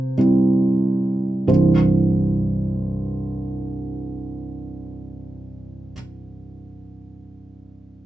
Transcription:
Already playing: C3 C5
0.18 G3 C4 E4
1.47 C2 G2 E3 G3 C4 E4 C5

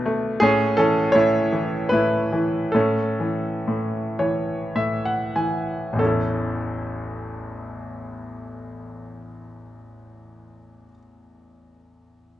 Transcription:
Already playing: B2 A3 D4 A4 B4
0.06 A3
0.40 A2 C#4 G#4
0.77 E3 C#4 A4
1.12 A2 E4 C#5
1.52 E3
1.89 A2 B4
1.93 E4
2.33 E3
2.72 A2 C#4 A4
3.20 E3
3.68 A2
4.19 E3 C#5
4.75 A2 E5
5.05 F#5
5.36 E3 G#5
5.93 A1 E2
5.99 A3 C#4 A4
6.04 E4 A4

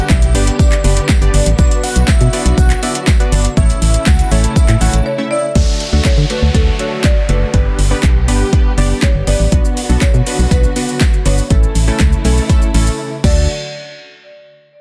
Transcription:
Already playing: D3 G3 B3 D4 G4 B4 D5
0.09 B1 E5, kick, snare, clap, tambourine, shaker
0.22 closed hi-hat, shaker
0.35 G1 B3 D4 G4 B4 D5, open hi-hat, tambourine, shaker
0.47 closed hi-hat, shaker
0.59 D5, kick, tambourine, shaker
0.72 clap, closed hi-hat, shaker
0.84 F#1 B3 D4 G4 B4 D5, open hi-hat, tambourine, shaker
0.97 closed hi-hat, shaker
1.09 kick, snare, clap, tambourine, shaker
1.21 G1 B3 D4 G4 B4 D5, closed hi-hat, shaker
1.34 G1 D5, open hi-hat, tambourine, shaker
1.46 A1, closed hi-hat, shaker
1.59 B1 F#3 B3 D4 F#4 B4 D5, kick, tambourine, shaker
1.71 closed hi-hat, shaker
1.84 F#5, open hi-hat, tambourine, shaker
1.96 B1, closed hi-hat, shaker
2.08 B2 E5, kick, snare, clap, tambourine, shaker
2.21 B2, closed hi-hat, shaker
2.33 B3 D4 F#4 B4 D5 E5, open hi-hat, tambourine, shaker
2.46 B1, closed hi-hat, shaker
2.58 B1 F#5, kick, tambourine, shaker
2.70 clap, closed hi-hat, shaker
2.83 B3 D4 F#4 B4 D5 E5, open hi-hat, tambourine, shaker
2.95 closed hi-hat, shaker
3.07 kick, snare, clap, tambourine, shaker
3.20 B3 D4 F#4 B4 D5, closed hi-hat, shaker
3.32 G1 D5, open hi-hat, tambourine, shaker
3.45 closed hi-hat, shaker
3.57 A1 C#3 E3 A3 C#4 E4 A4 C#5 E5, kick, shaker
3.70 closed hi-hat, shaker
3.82 A1 E5, open hi-hat, tambourine, shaker
3.94 closed hi-hat, shaker
4.06 C#2 F#5, kick, snare, clap, tambourine, shaker
4.19 closed hi-hat, shaker
4.31 A1 A3 C#4 E4 A4 C#5 E5, open hi-hat, tambourine, shaker
4.44 closed hi-hat, shaker
4.56 E5, kick, tambourine, shaker
4.68 A2, clap, closed hi-hat, shaker
4.81 A1 A3 C#4 E4 A4 C#5 F#5, open hi-hat, tambourine, shaker
4.93 A1, closed hi-hat, shaker
5.06 C#5
5.18 A3 C#4 E4 A4 E5
5.31 D5 E5
5.55 D2 D3 F#3 A3 D4 F#4 A4, kick, closed hi-hat, downlifter
5.80 closed hi-hat
5.92 D2 A3 D4 F#4 A4
6.04 D3 C#5, kick, snare, clap, closed hi-hat
6.17 D3
6.30 A3 D4 F#4 A4 B4, closed hi-hat
6.42 D2
6.54 D2 A3 D4 F#4 A4, kick, closed hi-hat
6.79 A3 D4 F#4 A4 C#5, closed hi-hat
7.04 D5, kick, snare, clap, closed hi-hat
7.29 F#1 A3 D4 F#4 A4 B4, closed hi-hat
7.54 G1 G3 B3 D4 G4 B4, kick, closed hi-hat
7.79 G1, open hi-hat
7.91 B3 D4 G4 B4
8.03 B1, kick, snare, clap, closed hi-hat
8.28 G1 B3 D4 G4 B4, open hi-hat
8.53 B3 D4 G4 B4, kick, closed hi-hat
8.78 F#1 B3 D4 G4 D5, open hi-hat
9.02 C#5, kick, snare, clap, closed hi-hat
9.15 G1
9.27 G1 B3 D4 G4 B4 D5, open hi-hat
9.40 A1
9.52 B1 D3 F#3 B3 D4 F#4 B4, kick, closed hi-hat, shaker
9.65 shaker
9.77 open hi-hat, tambourine, shaker
9.89 B1 B3 D4 F#4 A4, shaker
10.01 B2 C#5, kick, snare, clap, closed hi-hat, tambourine, shaker
10.14 B2, shaker
10.26 B3 D4 F#4 B4, open hi-hat, tambourine, shaker
10.39 B1, shaker
10.51 B1 B3 D4 F#4 B4, kick, closed hi-hat, tambourine, shaker
10.64 shaker
10.76 B3 D4 F#4 B4, open hi-hat, tambourine, shaker
10.88 shaker
11.00 kick, snare, clap, closed hi-hat, tambourine, shaker
11.13 shaker
11.25 G1 B3 D4 F#4 B4 C#5, open hi-hat, tambourine, shaker
11.38 shaker
11.50 A1 C#3 E3 A3 C#4 E4 A4, kick, closed hi-hat, tambourine, shaker
11.63 shaker
11.75 A1, open hi-hat, tambourine, shaker
11.87 A3 C#4 E4 A4, shaker
11.99 C#2, kick, snare, clap, closed hi-hat, tambourine, shaker
12.12 shaker
12.25 B1 A3 C#4 E4 A4, open hi-hat, tambourine, shaker
12.37 shaker
12.49 A3 C#4 E4 A4, kick, closed hi-hat, tambourine, shaker
12.62 shaker
12.74 A1 A3 C#4 E4 A4, open hi-hat, tambourine, shaker
12.87 shaker
13.24 D2 D3 F#3 A3 D4 F#4 A4 D5, kick, crash, tambourine

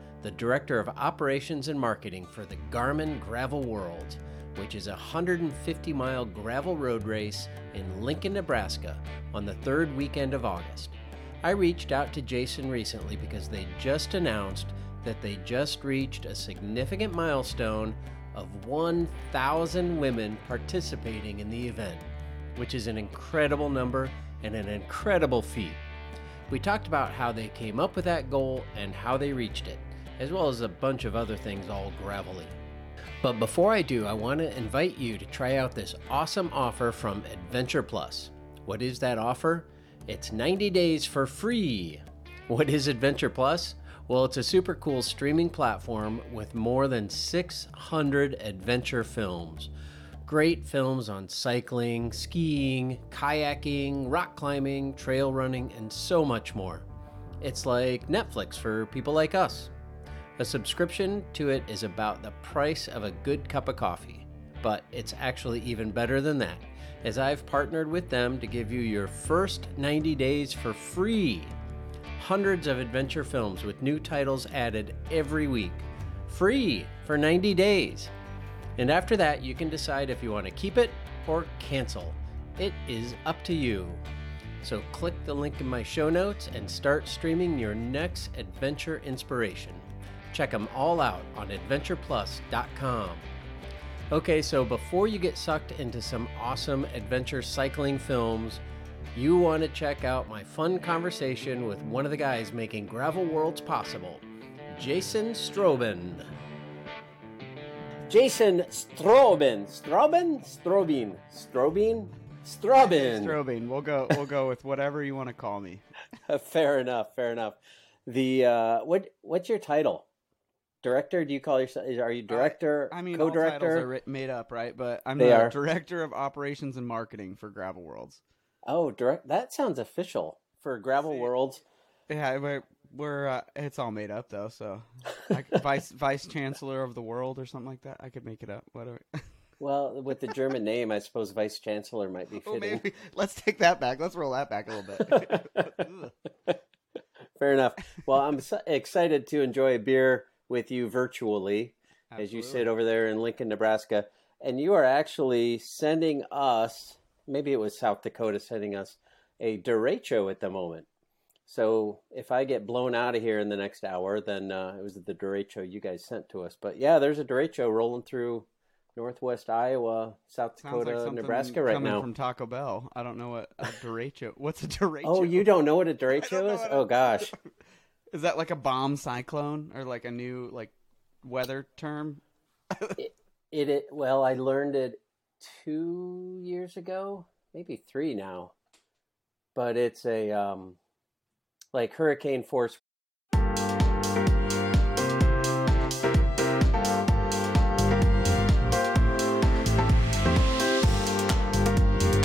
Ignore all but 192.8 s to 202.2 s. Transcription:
193.33 G2 A#3 F4 G4 A4, kick, closed hi-hat
193.57 C5, closed hi-hat, open hi-hat
193.69 closed hi-hat
193.80 G2 A#3 F4 G4 A4, kick, snare, closed hi-hat
194.03 closed hi-hat, open hi-hat
194.16 G2 A#3 F4 G4 A#4 F5
194.27 kick, closed hi-hat
194.50 closed hi-hat, open hi-hat
194.74 kick, snare, closed hi-hat
194.97 C3 A#3 F4 G4 C5, closed hi-hat, open hi-hat
195.10 closed hi-hat
195.21 C3 C4 E4 G4 C5, kick, closed hi-hat
195.44 closed hi-hat, open hi-hat
195.68 C3 C4 E4 G4 A4, kick, snare, closed hi-hat
195.80 snare
195.91 closed hi-hat, open hi-hat
195.95 E5
196.03 C3 C4 E4 G4 A#4
196.14 kick, closed hi-hat
196.38 C3 C4 E4 G4 A#4, closed hi-hat, open hi-hat
196.61 kick, snare, closed hi-hat
196.74 G2 A#3 F4 G4 A4
196.85 closed hi-hat, open hi-hat
197.08 G1 G2 A#3 F4 G4 A4, kick, closed hi-hat, riser
197.32 closed hi-hat, open hi-hat
197.44 closed hi-hat
197.55 G2 A#3 F4 G4 A4, kick, snare, closed hi-hat
197.78 G1 F5, closed hi-hat, open hi-hat
197.91 G2 A#3 F4 G4 A#4
198.02 kick, closed hi-hat
198.25 F1, closed hi-hat, open hi-hat
198.38 G1
198.49 kick, snare, closed hi-hat
198.61 A#1
198.72 A#3 F4 G4 C5, closed hi-hat, open hi-hat
198.84 closed hi-hat
198.96 A1 A2 C4 E4 G4 C5, kick, closed hi-hat
199.19 closed hi-hat, open hi-hat
199.42 A2 C4 E4 G4 A4, kick, snare, closed hi-hat
199.55 E5, snare
199.66 A1, closed hi-hat, open hi-hat
199.78 A2 C4 E4 G4 A4
199.89 kick, closed hi-hat
200.13 G1, closed hi-hat, open hi-hat
200.25 E2 A2 C4 E4 G4 C5
200.36 A2 C4 C5, kick, snare, closed hi-hat
200.60 C4 E4 G4 C5, closed hi-hat, open hi-hat
200.83 G1 G2 A#3 F4 G4 A4, kick, closed hi-hat, crash
201.07 closed hi-hat, open hi-hat
201.19 closed hi-hat
201.30 G2 A#3 F4 A4, kick, snare, clap, closed hi-hat
201.53 G1, closed hi-hat, open hi-hat
201.66 G2 A#3 F4 G4 A#4 F5, closed hi-hat
201.77 kick, closed hi-hat
202.00 F1, closed hi-hat, open hi-hat
202.13 G1, closed hi-hat

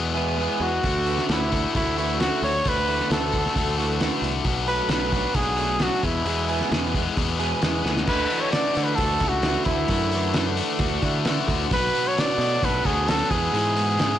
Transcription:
Already playing: E2 B2 E3 G#3 B3 G#4
0.14 E3 G#3 B3 E4 G#4
0.37 E3 G#3 B3 E4 G#4
0.41 B3 G#4
0.60 E2 F#4
0.83 D2 D3 A3 D4 F#4, kick, open hi-hat
1.06 E3 A3 E4 F#4, open hi-hat
1.18 snare
1.28 D2 D3 E3 A3 D4 E4 F#4, snare, open hi-hat
1.52 A3 D4 F#4, kick, open hi-hat
1.75 D2 D3 A3 D4 E4 F#4, kick, open hi-hat
1.96 E3 A3 D4 E4 F#4, open hi-hat
2.01 A3
2.20 D3 E3 A3 D4 E4 F#4, snare, open hi-hat
2.42 D2 C#5, open hi-hat
2.64 D2 D3 A3 D4 F#4 B4, kick, open hi-hat
2.87 E3 A3 E4 F#4, open hi-hat
3.00 snare
3.09 D2 D3 E3 A3 D4 E4 F#4 A4, snare, open hi-hat
3.32 A3 D4 F#4, kick, open hi-hat
3.46 snare
3.55 D2 D3 A3 D4 F#4, kick, open hi-hat
3.77 E3 A3 D4 E4 F#4, open hi-hat
3.99 D3 E3 A3 D4 E4 F#4, snare, open hi-hat
4.22 C2, open hi-hat
4.44 B1 B2 F#3 B3 D4 F#4, kick, open hi-hat
4.67 F#3 A3 D4 A4 B4, open hi-hat
4.89 B1 F#3 A3 B3 D4 F#4 A4 B4, snare, open hi-hat
5.12 B3 D4 F#4, kick, open hi-hat
5.34 B1 B2 F#3 B3 D4 F#4 G#4, kick, open hi-hat
5.57 F#3 A3 B3 D4 F#4 A4, open hi-hat
5.79 F#3 A3 B3 D4 F#4 A4, snare, open hi-hat
6.02 E2 B2 E3 G#3 B3 E4 G#4, kick, open hi-hat
6.25 E2 B2 E3 G#3 B3 G#4, open hi-hat
6.48 G#3 B3 E4 G#4, open hi-hat
6.61 snare
6.71 E2 E3 G#3 B3 E4 G#4, snare, open hi-hat
6.95 E3 G#3 B3 G#4, kick, open hi-hat
7.16 E2 B2 E3 G#3 B3 G#4, kick, open hi-hat
7.39 E3 G#3 B3 E4 G#4, open hi-hat
7.61 E2 E3 G#3 B3 E4 G#4, snare, open hi-hat
7.85 D2, snare
7.97 snare
8.07 D2 D3 A3 D4 B4, kick, crash
8.12 F#4
8.30 E3 A3 D4 F#4, open hi-hat
8.41 C#5
8.52 D3 E3 A3 D5, snare, open hi-hat
8.56 D4 F#4
8.75 D3 A3 D4 F#4, open hi-hat
8.84 B4
8.95 D2 A4, kick, open hi-hat
8.99 F#4
9.20 C#2 A3 D4 E4 F#4, kick, open hi-hat
9.28 F#4
9.43 D3 E3 A3 D4 F#4, snare, open hi-hat
9.65 D2 A3 E4, kick, open hi-hat
9.88 F#2 D3 A3 D4 F#4, kick, open hi-hat
10.12 E3 A3 D4 F#4, open hi-hat
10.34 D3 E3 A3 D4 F#4, snare, open hi-hat
10.57 A3 D4 F#4, open hi-hat
10.79 D2 F#4, kick, open hi-hat
11.02 D3 D4 E4 F#4, kick, open hi-hat
11.06 A3
11.24 D3 E3, snare, open hi-hat
11.28 A3 D4 F#4
11.47 D2 A3, kick, open hi-hat
11.70 B1 B2 F#3 B3 B4, kick, open hi-hat
11.74 D4 F#4
11.93 F#3 D4 F#4, open hi-hat
11.97 B3
12.08 C#5
12.17 B2 F#3 B3 D4 F#4 D5, snare, open hi-hat
12.38 B2 A3 B3 D4 F#4, open hi-hat
12.63 B1 A4 B4, kick, open hi-hat
12.85 D2 B3 D4 F#4 G#4, kick, open hi-hat
13.08 F#3 B3 D4 F#4 A4, snare, open hi-hat
13.30 E2 B2 E3 G#3 B3 G#4, kick, open hi-hat
13.53 E2 G#2 B2 E3 G#3 B3 G#4, open hi-hat
13.77 E3 G#3 B3 G#4, open hi-hat
13.98 E2 B2 E3 G#3 B3 G#4, snare, open hi-hat

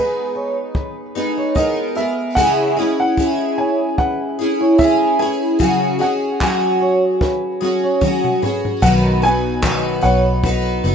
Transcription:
Already playing: G#3 B3 D#4 B4
0.35 C#5
0.75 B4, kick
1.15 G#3 B3 D#4
1.37 C#5
1.55 G#3 B3 D#4 A#4 D#5, kick
1.95 G#3 B3 A#4 B4 E5
2.35 C#3 G#3 C#4 E4 G#4 F#5, kick
2.77 C#4 E4 G#4 D#5
3.00 F#5
3.17 G#3 C#4 E4 G#4, kick
3.58 C#5 G#5
3.98 B4 F#5, kick
4.39 C#4 E4 G#4
4.61 C#5
4.78 G#3 C#4 E4 G#4 E5, kick
5.19 C#4 E4 G#4 B4 G#5
5.59 C#3 F#3 C#4 F#4 G#4, kick
5.99 C#4 F#4 G#4 D#5 F#5
6.40 F#3 C#4 F#4 G#4 G#5, kick, clap
6.81 C#5
7.21 B4, kick, snare
7.61 C#4 F#4 G#4, high tom
7.83 C#5
8.01 F#3 C#4 F#4 G#4, kick, mid tom
8.24 mid tom
8.42 C#4 F#4 G#4 B4, floor tom
8.65 floor tom
8.82 B1 B2 D#3 F#3 B3 D#4 B4 F#5, kick, crash
9.22 F#3 B3 D#4 B4 D#5 G#5
9.62 B2 D#3 F#3 B3 D#4 B4, kick, clap
10.01 B1 F#3 B3 D#4 B4 C#5 F#5
10.43 F#3 B3 D#4 B4, kick
10.84 F#1 F#3 B3 D#4 B4

